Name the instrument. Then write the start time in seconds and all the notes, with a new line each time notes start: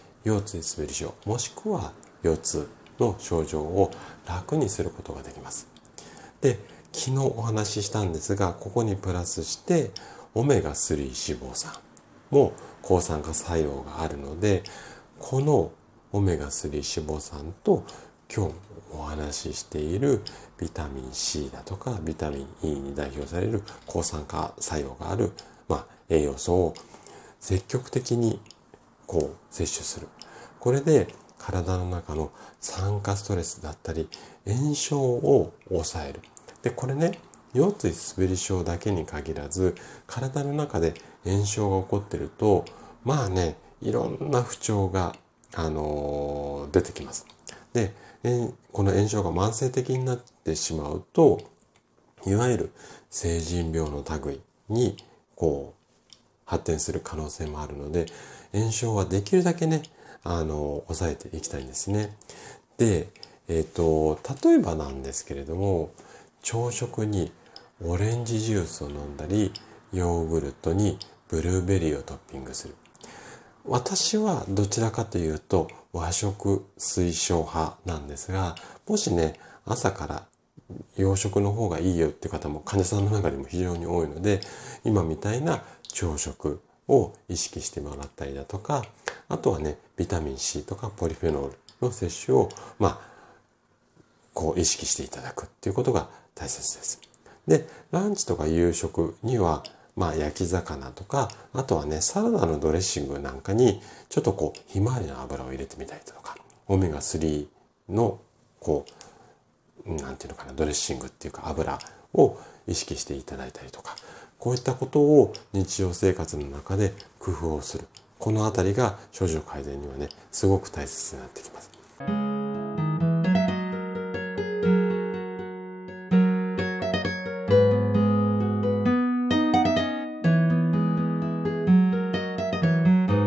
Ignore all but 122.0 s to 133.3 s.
nylon-string guitar
Already playing: C#3 C#5
122.07 G#3
122.54 E4
122.78 D#3
123.00 E3
123.24 F#3 C#5
123.35 E5
123.48 F#4 D#5
123.72 A#4
123.95 A#4
124.14 C#5
124.38 G#4
124.63 F#3 A#4
124.90 F#4
125.14 F#4
125.39 F#4
125.88 C#5
126.11 F#3 F#4 A#4 C#5
126.58 F#4 C#5
126.82 E5
126.94 D#5
127.05 C#5
127.26 A#4
127.48 G#2 B4
127.71 B3
127.94 G#3
128.40 F#4
128.63 B4
128.85 B3
129.31 D#4 D#5
129.54 F#5
129.65 E5
129.76 C#4 D#5
130.24 E3 C#5
130.50 B3
130.73 G#3
130.97 B3
131.22 E4
131.45 G#4
131.67 F#3
131.92 A#4
132.13 F#4 D#5
132.38 E5
132.53 D#5
132.62 E3 C#5
132.85 F#3
133.08 G#2 D#4 F#4 B4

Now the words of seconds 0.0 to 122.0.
腰椎滑り症、もしくは腰痛の症状を楽にすることができます。で、昨日お話ししたんですが、ここにプラスして、オメガ3脂 肪酸も抗酸化作用があるので、この オメガ3脂肪酸と 今日お話ししている ビタミン C だとかビタミン E に代表される抗酸化作用がある、まあ、栄養素を積極的にこう摂取する。これで体の中の酸化ストレスだったり炎症を抑える。で、これね、腰椎滑り症だけに限らず、体の中で炎症が起こってると、まあね、いろんな不調が、あのー、出てきます。で、この炎症が慢性的になってしまうと、いわゆる成人病の類に、こう、発展する可能性もあるので、炎症はできるだけね、あの、抑えていきたいんですね。で、えっ、ー、と、例えばなんですけれども、朝食にオレンジジュースを飲んだり、ヨーグルトにブルーベリーをトッピングする。私はどちらかというと和食推奨派なんですが、もしね、朝から洋食の方がいいよって方も患者さんの中でも非常に多いので、今みたいな朝食を意識してもらったりだとか、あとはね、ビタミン C とかポリフェノールの摂取を、まあ、こう意識していただくっていうことが大切です。で、ランチとか夕食には、まあ焼き魚とか、あとはね、サラダのドレッシングなんかに、ちょっとこう、ひまわりの油を入れてみたりとか、オメガ3 の、こう、なんていうのかな、ドレッシングっていうか油を意識していただいたりとか、こういったことを日常生活の中で工夫をする。このあたりが症状改善にはね、すごく大切になってきます。